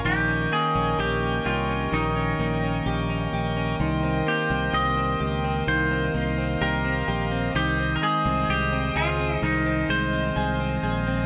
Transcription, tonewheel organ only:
Already playing: A#4 C#6
0.05 D#5 G5
3.81 D#5 C6
5.68 F5
7.55 C5 D#6
9.43 F6

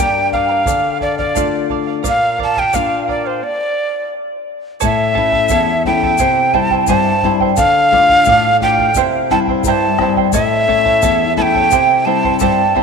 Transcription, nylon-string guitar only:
Already playing: G2 A#3 D4 G4
0.66 D3
1.36 A3 D4 F4
2.06 A#2
2.75 A#3 D4 F4
4.83 A2
5.17 A3 C#4 E4
5.51 E2
5.86 A3 C#4 E4
6.21 C3
6.54 G3 C4 E4
6.88 G2
7.24 G3 C4 E4
7.58 D3
7.92 A3 D4 F4
8.26 A2
8.61 A3 D4 F4
8.96 C3
9.30 G3 C4 E4
9.65 G2
9.98 G3 C4 E4
10.34 A2
10.67 A3 C#4 E4
11.02 E2
11.37 A3 C#4 E4
11.71 C3
12.05 G3 C4 E4
12.41 G2
12.75 G3 C4 E4

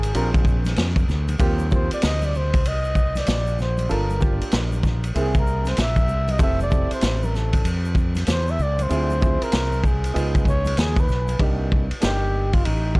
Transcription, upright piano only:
0.14 C4 D4 F4 G4
0.21 G#4
1.39 A#3 C4 F4 G4
1.70 A#3 C4 F4 G4
3.89 A#3 D4 F4 A4
4.20 A#3 D4 F4 G4
5.14 A#3 C4 E4 G#4
6.38 C4 E4 G4 A4
6.69 C4 E4 G4 A4
8.89 C4 E4 F4 G#4
9.20 C4 E4 F4 G#4
10.14 B3 D#4 F4 G#4
11.39 A#3 D4 D#4 G4
12.00 A#3 D4 D#4 G4
12.96 A#3 D4 D#4

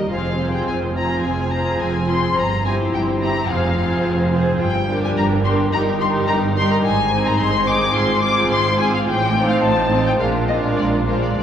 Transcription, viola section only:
Already playing: G3 G4
0.11 C4 F4
0.39 C4 F4
0.95 C4 F4
1.52 C4 F4
2.08 C4 F4
2.64 C4 E4
3.21 C4 E4
3.49 C4 F4
3.77 C4 F4
4.33 C4 F4
4.88 G3 D4
5.44 G3 D4
5.72 G3 D#4
6.00 G3 D#4
6.55 G3 D#4
7.11 C4 D#4
7.66 C4 D#4
7.94 C4 F4
8.22 C4 F4
8.79 C4 F4
9.34 C4 D#4
9.91 C4 D#4
10.19 G#3 D4
10.48 G#3 D4
11.06 G#3 D4

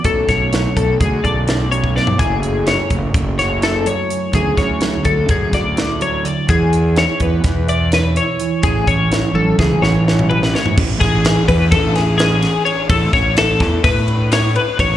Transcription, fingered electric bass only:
0.05 B1
0.29 B1
0.77 B1
1.00 D2
1.25 B1
2.20 F#1
2.91 F#1
3.15 F#1
4.34 D2
4.58 D2
5.05 D2
5.29 F#2
5.53 D2
6.49 E2
7.21 E2
7.44 E2
8.64 A1
8.87 A1
9.34 A1
9.59 C#2
9.82 A1
10.78 A1
11.01 A1
11.49 E2
11.72 A1
12.89 A1
13.14 A1
13.60 E2
13.84 A2
14.79 A1

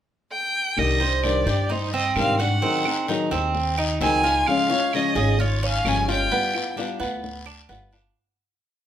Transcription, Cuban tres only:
1.00 C5
1.47 G4
1.70 D#4
1.94 C4
2.40 F#4
2.62 C4
3.09 D#4
3.31 C4
3.78 D#4
4.01 C4
4.24 F4
4.70 C#5
5.15 G#4
5.40 F4
5.63 C#4
6.08 F4
6.32 B3
6.77 D4
7.00 B3
7.46 D4
7.69 B3
7.92 D4

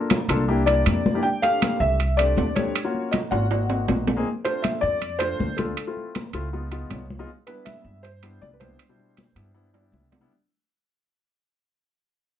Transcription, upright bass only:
0.28 C2
0.86 F2
1.80 C2
2.37 D#2
3.32 G#1
3.88 A#1
4.82 F2
5.39 D2
6.34 C#2
6.90 C2
7.84 G2
8.41 C2
9.35 G2
9.92 C2

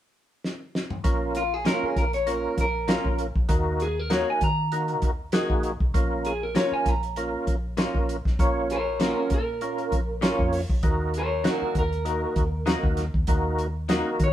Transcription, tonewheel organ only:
1.04 A#3 C#4 F4 A#4
1.66 A#3 C#4 F4 A#4
2.26 A#3 C#4 F4 A#4
2.88 A#3 C#4 F4 A#4
3.48 A#3 D#4 F#4 A#4
4.10 A#3 D#4 F#4 A#4
4.72 A#3 D#4 F#4 A#4
5.33 A#3 D#4 F#4 G#4
5.94 A#3 C#4 F4 A#4
6.56 A#3 C#4 F4 A#4
7.17 A#3 C#4 F4 A#4
7.78 A#3 C#4 F4 A#4
8.39 A#3 C#4 F4 C#5
9.01 A#3 C#4 F4 A#4
9.61 A#3 C#4 F4 A#4
10.22 A#3 C#4 F4 C#5
10.83 A#3 D#4 F#4 A#4
11.44 A#3 D#4 F#4 A#4
12.05 A#3 D#4 F#4 A#4
12.66 A#3 D#4 F#4 A#4
13.28 A#3 D#4 F#4 A#4
13.89 A#3 D#4 F#4 A#4

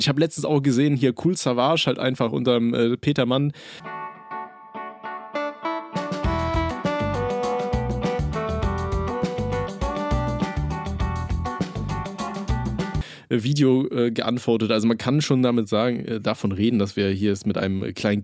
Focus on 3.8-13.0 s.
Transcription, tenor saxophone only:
5.35 D4
5.65 E4
5.96 D4
6.26 E4
6.56 E4
6.85 D4
7.15 B3
8.04 B3
8.35 A3
8.65 G3
9.10 B3
9.52 B3
9.82 D4

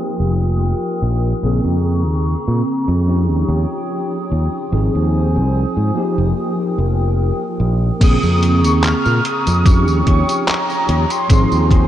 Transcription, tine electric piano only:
Already playing: F3 A#3 D#4 G4
1.42 C#3 A#3 C4 G#4
3.06 F3 C#4 D#4 G4
4.71 F3 C4 D#4 G#4
5.94 F3 A#3 D#4 G4
8.00 C#3 A#3 C4 G#4
9.64 F3 C#4 D#4 G4
11.29 F3 C4 D#4 G#4

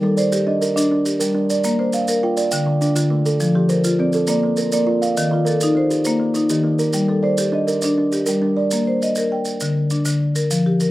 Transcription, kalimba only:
Already playing: A#4
0.03 G3
0.17 D5
0.47 D4
0.61 A#4
0.76 D#5
0.91 D4
1.20 A#4
1.34 D4
1.50 D5
1.79 A#3
1.94 F5
2.23 F4
2.37 D5
2.51 G5
2.66 D3
2.81 D4
2.96 F4
3.10 A3
3.26 A4
3.55 F3
3.69 C5
3.99 C4
4.14 A4
4.29 D5
4.43 A#3
4.58 A#4
4.73 D5
4.87 F4
5.02 F5
5.31 D#3
5.45 A#4
5.75 A#3
5.90 G4
6.05 C5
6.20 A#3
6.34 D#4
6.50 G4
6.64 A#3
6.79 A#4
7.08 G3
7.23 D5
7.52 D4
7.67 A#4
7.82 D#5
7.98 D4
8.12 G4
8.26 A#4
8.42 D4
8.57 D5

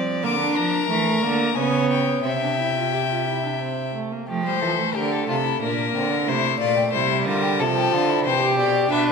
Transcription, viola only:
Already playing: C4
0.24 A#3
0.40 D4
0.90 A3
1.23 A#3
1.57 B3
2.25 C4
2.42 D4
2.60 E4
2.76 F4
2.93 G4
3.11 F4
3.27 E4
3.44 D4
3.61 C4
3.95 A3
4.12 A#3
4.29 A3
4.46 G3
4.63 F3
4.79 A3
5.62 A#3
6.29 A3
6.95 G3
7.60 F3
8.26 E3
8.41 G4
8.91 D4

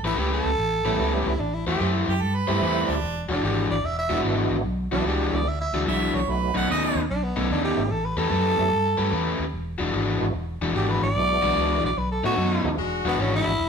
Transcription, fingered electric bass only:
0.03 A1
0.17 C#2
0.44 C#2
0.58 A1
0.85 A1
0.99 C#2
1.26 C#2
1.40 A1
1.67 E2
1.80 F#2
2.08 F#2
2.21 G2
2.49 G2
2.61 E2
2.89 D2
3.02 E1
3.29 E1
3.43 G#1
3.70 G#1
3.84 E1
4.11 E1
4.25 G#1
4.51 G#1
4.64 B1
4.92 B1
5.05 C#2
5.32 C#2
5.45 D2
5.73 D2
5.87 B1
6.14 B1
6.28 B1
6.55 B1
6.69 D#2
6.95 D#2
7.09 B1
7.37 B1
7.50 D#2
7.77 G#1
7.90 A1
8.17 E2
8.31 F#2
8.58 F#2
8.72 G2
8.98 G2
9.12 E2
9.39 D#2
9.53 E1
9.80 E1
9.94 G#1
10.20 G#1
10.34 E1
10.61 E1
10.75 G#1
11.02 G#1
11.15 B1
11.43 B1
11.56 C#2
11.84 A#1
11.96 B1
12.23 A2
12.37 F#2
12.64 D#2
12.78 E1
13.05 E1
13.18 G#1
13.46 G#1
13.59 E1

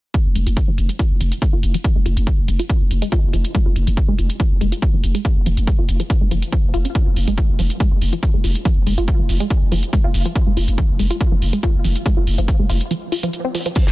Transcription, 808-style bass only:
0.25 F1
0.35 F1
0.47 F1
0.68 F1
0.78 F1
1.10 F1
1.21 F1
1.53 F1
1.63 F1
1.96 F1
2.06 F1
2.17 F1
2.38 F1
2.48 F1
2.81 F1
2.91 F1
3.23 F1
3.33 F1
3.66 F1
3.76 F1
3.87 F1
4.08 F1
4.18 F1
4.51 F1
4.61 F1
4.93 F1
5.04 F1
5.36 F1
5.46 F1
5.57 F1
5.79 F1
5.89 F1
6.21 F1
6.31 F1
6.64 F1
6.74 F1
7.06 F1
7.16 F1
7.27 F1
7.49 F1
7.59 F1
7.91 F1
8.01 F1
8.34 F1
8.44 F1
8.76 F1
8.87 F1
8.98 F1
9.19 F1
9.29 F1
9.61 F1
9.72 F1
10.04 F1
10.14 F1
10.47 F1
10.57 F1
10.68 F1
10.89 F1
10.99 F1
11.32 F1
11.42 F1
11.74 F1
11.84 F1
12.17 F1
12.27 F1
12.38 F1
12.59 F1
12.69 F1
13.87 F1

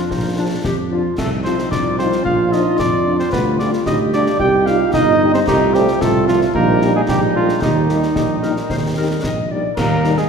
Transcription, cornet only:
Already playing: F4
1.18 A4
1.44 C5
1.71 D5
1.99 C5
2.25 F5
2.53 D#5
2.79 D5
3.19 C5
3.32 B4
3.59 D5
3.86 D#5
4.13 D5
4.40 G5
4.66 F5
4.94 D#5
5.34 C5
5.47 D#4
5.74 G4
6.01 A4
6.28 F4
6.54 A#4
6.96 G#4
7.09 G4
7.36 F4
7.62 D#4
9.77 A#4
10.18 G#4

